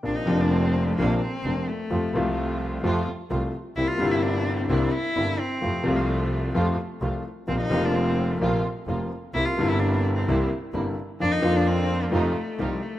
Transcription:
<<
  \new Staff \with { instrumentName = "Cello" } { \time 4/4 \key bes \major \tempo 4 = 129 d'16 ees'8 d'16 c'8. a16 bes8 c'4 a8~ | a8. g16 f4. r4. | e'16 f'8 e'16 d'8. c'16 d'8 e'4 c'8~ | c'8. bes16 a4. r4. |
c'16 ees'8 d'16 c'8. a8 r4. r16 | e'16 f'8 e'16 d'8. c'8 r4. r16 | d'16 ees'8 d'16 c'8. bes16 a4 g8 a8 | }
  \new Staff \with { instrumentName = "String section" } { \time 4/4 \key bes \major <bes c' d'>8 <bes c' d'>4. <bes c' d'>8 r8 <bes c' d'>8 r8 | <a c' f'>8 <a c' f'>4. <a c' f'>8 r8 <a c' f'>8 r8 | <bes c' e'>8 <bes c' e'>4. <bes c' e'>8 r8 <bes c' e'>8 r8 | <a c' f'>8 <a c' f'>4. <a c' f'>8 r8 <a c' f'>8 r8 |
<bes c' f'>8 <bes c' f'>4. <bes c' f'>8 r8 <bes c' f'>8 r8 | <bes c' e'>8 <bes c' e'>4. <bes c' e'>8 r8 <bes c' e'>8 r8 | <bes d' f'>8 <bes d' f'>4. <a ees' f'>8 r8 <a ees' f'>8 r8 | }
  \new Staff \with { instrumentName = "Grand piano" } { \clef bass \time 4/4 \key bes \major <bes,, bes, c f bes d'>8 <f,, f, c f bes d'>4. <bes,, bes, c f bes d'>8 r8 <f,, f, c f bes d'>8 r8 | <f, c f a f'>8 <c, c f a f'>4. <f, c f a f'>8 r8 <c, c f a f'>8 r8 | <c, c g bes e'>8 <g,, g, c g bes e'>4. <c, c g bes e'>8 r8 <g,, g, c g bes e'>8 r8 | <f, c f a f'>8 <c, c f a f'>4. <f, c f a f'>8 r8 <c, c f a f'>8 r8 |
<bes,, bes, c f bes f'>8 <f,, f, c f bes f'>4. <bes,, bes, c f bes f'>8 r8 <f,, f, c f bes f'>8 r8 | <c, c g bes e'>8 <g,, g, c g bes e'>4. <c, c g bes e'>8 r8 <g,, g, c g bes e'>8 r8 | <f, d f bes f'>8 <f, d f bes f'>4. <f, c f a ees'>8 r8 <c, c f a ees'>8 r8 | }
  \new Staff \with { instrumentName = "Double bass" } { \clef bass \time 4/4 \key bes \major bes,,8 f,,4. bes,,8 r8 f,,8 r8 | f,8 c,4. f,8 r8 c,8 r8 | c,8 g,,4. c,8 r8 g,,8 r8 | f,8 c,4. f,8 r8 c,8 r8 |
bes,,8 f,,4. bes,,8 r8 f,,8 r8 | c,8 g,,4. c,8 r8 g,,8 r8 | f,8 f,4. f,8 r8 c,8 r8 | }
>>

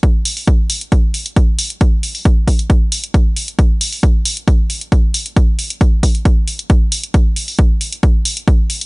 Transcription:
\new DrumStaff \with { instrumentName = "Drums" } \drummode { \time 4/4 \tempo 4 = 135 <hh bd>8 hho16 hho16 <hh bd>8 hho16 hh16 <hh bd>8 hho16 hh16 <hh bd>8 hho16 hh16 | <hh bd>8 hho16 hho16 <hh bd>8 <hho bd>16 hh16 <hh bd>8 hho16 hh16 <hh bd>8 hho16 hh16 | <hh bd>8 hho16 hho16 <hh bd>8 hho16 hh16 <hh bd>8 hho16 hh16 <hh bd>8 hho16 hh16 | <hh bd>8 hho16 hh16 <hh bd>8 <hho bd>16 hh16 <hh bd>8 hho16 hh16 <hh bd>8 hho16 hh16 |
<hh bd>8 hho16 hho16 <hh bd>8 hho16 hh16 <hh bd>8 hho16 hh16 <hh bd>8 hho16 hh16 | }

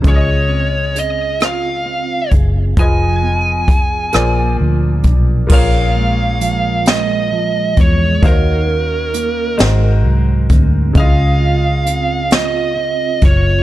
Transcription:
<<
  \new Staff \with { instrumentName = "Lead electric guitar" } { \time 6/8 \key bes \minor \tempo 4. = 44 des''4 ees''8 f''4 r8 | aes''2 r4 | f''4. ees''4 des''8 | bes'4. r4. |
f''4. ees''4 des''8 | }
  \new Staff \with { instrumentName = "Grand piano" } { \time 6/8 \key bes \minor <des aes f' aes' des'' ees''>2. | <f f' aes' ces'' ees''>4. <bes f' aes' c'' d''>4. | <bes f' aes' bes' des''>2. | <ees ees' ges' c'' des'' f''>4. <aes ees' ges' bes' c''>4. |
<des aes e' f' aes' ees''>2. | }
  \new Staff \with { instrumentName = "Clean electric guitar" } { \time 6/8 \key bes \minor <des aes'>8 c'8 aes'8 f'8 c'8 aes'8 | <f aes'>8 ces'8 aes'8 bes,8 f8 d'8 | <bes, des'>8 aes8 f8 aes8 f8 aes8 | <ees ges'>8 des'8 bes8 aes,8 ges8 c'8 |
<des aes'>8 f'8 c'8 f'8 c'8 f'8 | }
  \new Staff \with { instrumentName = "Fingered electric bass" } { \clef bass \time 6/8 \key bes \minor des,2~ des,8 ges,,8 | f,,4. bes,,8 d,8 ces,8 | bes,,2~ bes,,8 e,8 | ees,4. aes,,8 c,8 d,8 |
des,2~ des,8 ges,,8 | }
  \new DrumStaff \with { instrumentName = "Drums" } \drummode { \time 6/8 <hh bd>4 hh8 <hh ss>4 <hh bd>8 | <hh bd>4 <hh bd>8 <hh ss>4 <hh bd>8 | <cymc bd>4 hh8 <hh sn>4 <hh bd>8 | <hh bd>4 hh8 <hh sn>4 <hh bd>8 |
<hh bd>4 hh8 <hh sn>4 <hh bd>8 | }
>>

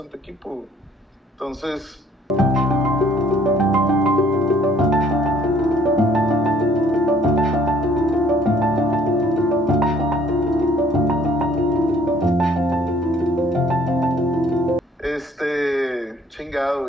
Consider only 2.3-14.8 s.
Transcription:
<<
  \new Staff \with { instrumentName = "Felt piano" } { \time 4/4 \key d \minor \tempo 4 = 98 << { r1 | r16 a''8 r2. r16 | r1 | r16 bes''8 r2. r16 |
r16 a''8 r2. r16 | } \\ { <d'' g''>16 c'''16 g''16 c'''16 g'16 f'16 g'16 d''16 g''16 c'''16 g''16 c'''16 g'16 f'16 g'16 d''16 | f''8 f''16 a''16 f'16 e'16 f'16 d''16 f''16 a''16 f''16 a''16 f'16 e'16 f'16 d''16 | f''16 a''16 f''16 a''16 f'16 e'16 f'16 d''16 f''16 a''16 f''16 a''16 f'16 e'16 f'16 d''16 | f''8 f''16 bes''16 f'16 e'16 f'16 d''16 f''16 bes''16 f''16 bes''16 f'16 e'16 f'16 d''16 |
f''8 f''16 a''16 f'16 e'16 f'16 c''16 f''16 a''16 f''16 a''16 f'16 e'16 f'16 c''16 | } >> }
  \new Staff \with { instrumentName = "Felt piano" } { \clef bass \time 4/4 \key d \minor c,8 d'4 r8 g,8 d'4 r8 | d,8 d'4 r8 a,8 d'4 r8 | d,8 d'4 r8 a,8 d'4 r8 | d,8 d'4 r8 d,8 d'4 r8 |
f,8 c'4 r8 c8 c'4 r8 | }
>>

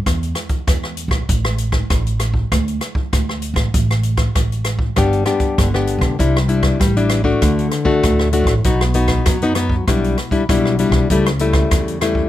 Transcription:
<<
  \new Staff \with { instrumentName = "Nylon-string guitar" } { \time 4/4 \key d \mixolydian \tempo 4 = 98 << { r1 | r1 | <b d' g'>8 <b d' g'>8. <b d' g'>8. <g d' e'>16 r16 <g d' e'>8 r16 <g d' e'>8 <a d' fis'>16~ | <a d' fis'>8 r16 <a d' fis'>8. <a d' fis'>16 r16 <b dis' fis'>16 r16 <b dis' fis'>8. <b dis' fis'>16 <b dis' fis'>16 r16 |
<g d' e'>8 r16 <g d' e'>16 <g d' e'>8 <g d' e'>8 <g a e'>16 r16 <g a e'>4 <g a e'>8 | } \\ { r1 | r1 | g4 d4 c4 g4 | d4 a,4 b,4 fis4 |
b,4 b,4 cis4 cis4 | } >> }
  \new Staff \with { instrumentName = "Upright bass" } { \clef bass \time 4/4 \key d \mixolydian e,8 r8 e,8. bes,,16 a,,4 a,,4 | d,8 r8 d,8. a,,16 a,,4 a,,4 | g,,8 r8 g,,8. b,,16 c,4 a,,4 | d,8 r8 d,8. a,,16 b,,4 fis,4 |
b,,8 r8 b,,8. b,,16 cis,4 e,4 | }
  \new DrumStaff \with { instrumentName = "Drums" } \drummode { \time 4/4 <hh bd ss>16 hh16 <hh ss>16 <hh bd>16 <hh bd ss>16 ss16 hh16 <hh bd ss>16 <hh bd>16 <hh ss>16 hh16 <hh bd ss>16 <hh bd ss>16 hh16 <hh ss>16 bd16 | <hh bd ss>16 hh16 <hh ss>16 bd16 <hh bd ss>16 ss16 hh16 <hh bd ss>16 <hh bd>16 <hh ss>16 hh16 <hh bd ss>16 <hh bd ss>16 hh16 <hh ss>16 bd16 | <hh bd ss>16 hh16 <hh ss>16 <hh bd>16 <hh bd ss>16 ss16 hh16 <hh bd ss>16 <hh bd>16 <hh ss>16 hh16 <hh bd ss>16 <hh bd ss>16 hh16 <hh ss>16 bd16 | <hh bd ss>16 hh16 <hh ss>16 bd16 <hh bd ss>16 ss16 hh16 <hh bd ss>16 <hh bd>16 <hh ss>16 hh16 <hh bd ss>16 <hh bd ss>16 hh16 <hh ss>16 bd16 |
<hh bd ss>16 hh16 <hh ss>16 <hh bd>16 <hh bd ss>16 ss16 hh16 <hh bd ss>16 <hh bd>16 <hh ss>16 hh16 <hh bd ss>16 <hh bd ss>16 hh16 <hh ss>16 bd16 | }
>>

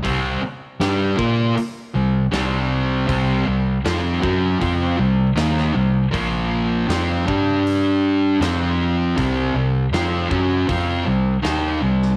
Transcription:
<<
  \new Staff \with { instrumentName = "Distorted electric guitar" } { \clef bass \time 4/4 \key g \dorian \tempo 4 = 79 <c g c'>8 r8 <g d' g'>8 <bes f' bes'>8 r8 <c g>8 <c g c'>4 | <c g c'>8 <c g>8 <f c' f'>8 <fis des' fis'>8 <f c' f'>8 <c g>8 <ees bes ees'>8 <c g>8 | <bes, f bes>4 <f c' f'>8 <g d' g'>4. <f c' f'>4 | <c g c'>8 <c g>8 <f c' f'>8 <fis des' fis'>8 <f c' f'>8 <c g>8 <ees bes ees'>8 <c g>8 | }
  \new Staff \with { instrumentName = "Fingered electric bass" } { \clef bass \time 4/4 \key g \dorian c,8 r8 g,8 bes,8 r8 c,8 c,4 | c,8 c,8 f,8 fis,8 f,8 c,8 ees,8 c,8 | bes,,4 f,8 g,4. f,4 | c,8 c,8 f,8 fis,8 f,8 c,8 ees,8 c,8 | }
  \new DrumStaff \with { instrumentName = "Drums" } \drummode { \time 4/4 <hho bd>4 <hho sn>8 bd8 hho4 <hho sn>4 | <hho bd>4 <hho sn>8 bd8 <hho bd>4 <hho sn>16 sn8. | <hho bd>4 <hho sn>8 bd8 hho4 <hho sn>4 | <hho bd>4 <hho sn>8 bd8 <hho bd>4 <hho sn>8. sn16 | }
>>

